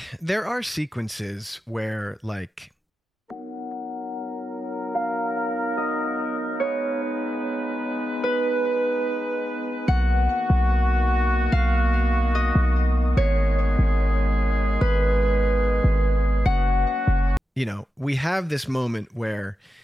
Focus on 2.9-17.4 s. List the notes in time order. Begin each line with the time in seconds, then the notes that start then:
3.30 F#3 B3 D#4 A#4 F#5
4.95 F5
5.77 D#5
6.59 G#3 B4 C#5
8.24 B4
9.88 B1 D#3 A#3 B3 F#4 F#5
10.50 B1
11.52 B1 F5
12.35 D#5
12.55 B1
13.17 G#1 G#3 G#4 C#5
13.79 G#1
14.81 G#1 B4
15.84 G#1
16.46 F#1 F#3 A#3 C#4 F#4 F#5
17.07 F#1